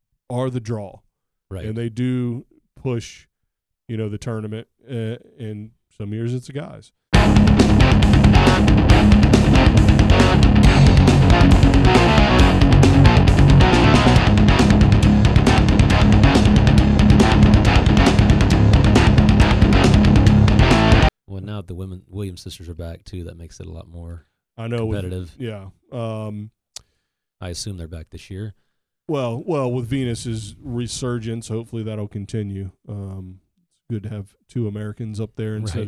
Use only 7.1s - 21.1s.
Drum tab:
CC |----------------|----------------|x---------------|----------------|
RD |----------------|----------------|----------------|----------------|
HH |o---o---o---o---|o---o---o---o---|----o---o---o---|o---o---o-------|
SD |----o-------o---|----o-------o---|----o-------o---|----o-------o-oo|
T2 |----------------|----------------|----------------|-------------o--|
BD |o-oo--oooooo--o-|o-oo--oooooo--o-|o-oo--oooooo--o-|o-oo--oooooo----|

CC |----------------|----------------|----------------|----------------|
RD |b---b---b---b---|b---b---b---b---|b---b---b---b---|b---b---b---b---|
HH |----------------|----------------|----------------|----------------|
SD |----o-------o---|----o-------o---|----o-------o---|----o-------o---|
T2 |----------------|----------------|----------------|----------------|
BD |oooo-oooo-oo-ooo|oooo-oooo-oo-ooo|oooo-oooo-oo-ooo|oooo-oooo-oo--oo|